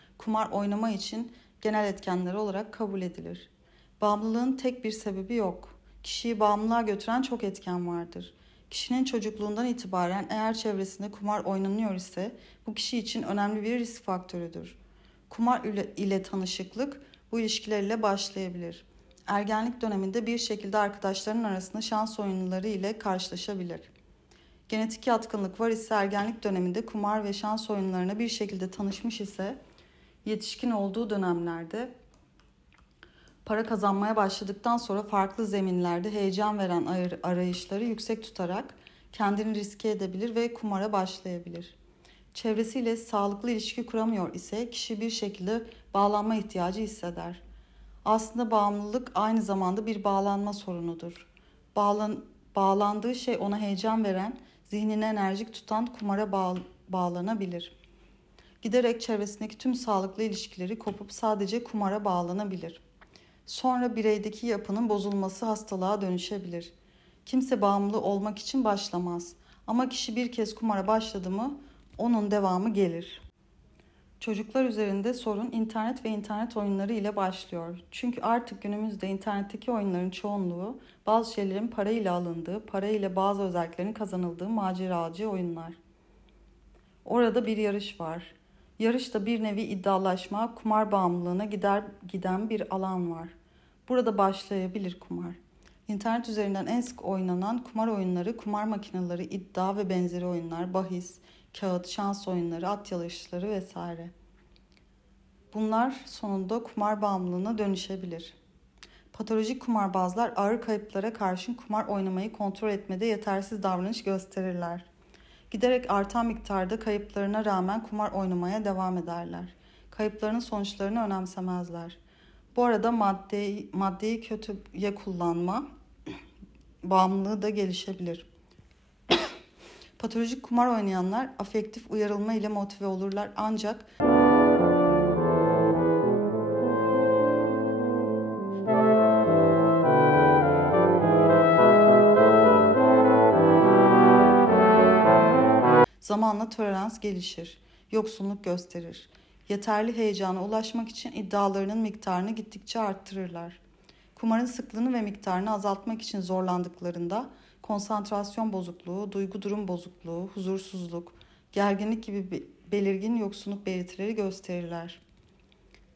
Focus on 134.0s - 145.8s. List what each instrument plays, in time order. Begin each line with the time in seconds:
134.01 bass trombone D2, trombone B3, flugelhorn D4, cornet D5
134.30 bass trombone E2
134.58 bass trombone F2, trombone F3, flugelhorn D4, cornet D5
134.88 bass trombone D2
135.15 bass trombone E2, trombone E3, flugelhorn A4, cornet C5
135.45 bass trombone A2
135.73 bass trombone E2, flugelhorn G#4, cornet B4
136.03 bass trombone B2, trombone G#3
136.31 bass trombone A2, trombone A3, cornet C5, flugelhorn C5
136.61 trombone B3
136.91 trombone C4
137.19 trombone D4
137.49 trombone C4
137.78 trombone B3
138.08 trombone A3
138.37 trombone G3
138.67 bass trombone C3, trombone A3, flugelhorn A4, cornet E5
138.74 cornet D5
138.81 cornet E5
138.95 bass trombone A2, flugelhorn C5
139.25 bass trombone G2, trombone E3, cornet E5
139.56 bass trombone A2
139.83 bass trombone B2, trombone D3, flugelhorn B4, cornet G5
140.12 bass trombone E2, flugelhorn B4
140.41 bass trombone F2, flugelhorn A4, cornet F5
140.72 bass trombone G2, trombone F3, cornet D5
141.00 bass trombone G#2, trombone E3, flugelhorn G#4, cornet E5
141.29 bass trombone G#2, flugelhorn C5
141.57 bass trombone B2, trombone G#3, flugelhorn B4
141.86 bass trombone B2, flugelhorn E5
142.15 bass trombone A2, trombone A3, flugelhorn C5, cornet E5
142.44 bass trombone G2, flugelhorn B4
142.72 bass trombone A2, trombone C4, flugelhorn A4, cornet C5
143.03 bass trombone A2, cornet B4
143.32 bass trombone G2, trombone E3, flugelhorn E4, cornet G4
143.60 bass trombone B2, trombone G3
143.89 bass trombone B2, flugelhorn B3
144.18 bass trombone E2
144.47 bass trombone F#2, trombone F#3, flugelhorn A3, cornet A4
144.76 bass trombone F#2, trombone F#3
145.04 bass trombone A2, trombone E3, cornet C5
145.32 bass trombone A2, flugelhorn C4
145.62 bass trombone B2, trombone D#3, flugelhorn B3, cornet B4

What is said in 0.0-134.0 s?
kumar oynama için genel etkenler olarak kabul edilir. Bağımlılığın tek bir sebebi yok. Kişiyi bağımlılığa götüren çok etken vardır. Kişinin çocukluğundan itibaren eğer çevresinde kumar oynanıyor ise bu kişi için önemli bir risk faktörüdür. Kumar ile, tanışıklık bu ilişkilerle başlayabilir. Ergenlik döneminde bir şekilde arkadaşlarının arasında şans oyunları ile karşılaşabilir. Genetik yatkınlık var ise ergenlik döneminde kumar ve şans oyunlarına bir şekilde tanışmış ise yetişkin olduğu dönemlerde para kazanmaya başladıktan sonra farklı zeminlerde heyecan veren arayışları yüksek tutarak kendini riske edebilir ve kumara başlayabilir. Çevresiyle sağlıklı ilişki kuramıyor ise kişi bir şekilde bağlanma ihtiyacı hisseder. Aslında bağımlılık aynı zamanda bir bağlanma sorunudur. Bağlan, bağlandığı şey ona heyecan veren, zihnine enerjik tutan kumara bağ, bağlanabilir. Giderek çevresindeki tüm sağlıklı ilişkileri kopup sadece kumara bağlanabilir. Sonra bireydeki yapının bozulması hastalığa dönüşebilir. Kimse bağımlı olmak için başlamaz. Ama kişi bir kez kumara başladı mı onun devamı gelir. Çocuklar üzerinde sorun internet ve internet oyunları ile başlıyor. Çünkü artık günümüzde internetteki oyunların çoğunluğu bazı şeylerin parayla alındığı, parayla bazı özelliklerin kazanıldığı maceracı oyunlar. Orada bir yarış var. Yarışta bir nevi iddialaşma, kumar bağımlılığına gider giden bir alan var. Burada başlayabilir kumar. İnternet üzerinden en sık oynanan kumar oyunları, kumar makineleri, iddia ve benzeri oyunlar, bahis, kağıt, şans oyunları, at yarışları vesaire. Bunlar sonunda kumar bağımlılığına dönüşebilir. Patolojik kumarbazlar ağır kayıplara karşın kumar oynamayı kontrol etmede yetersiz davranış gösterirler. Giderek artan miktarda kayıplarına rağmen kumar oynamaya devam ederler. Kayıplarının sonuçlarını önemsemezler. Bu arada maddeyi, maddeyi kötüye kullanma bağımlılığı da gelişebilir. Patolojik kumar oynayanlar afektif uyarılma ile motive olurlar ancak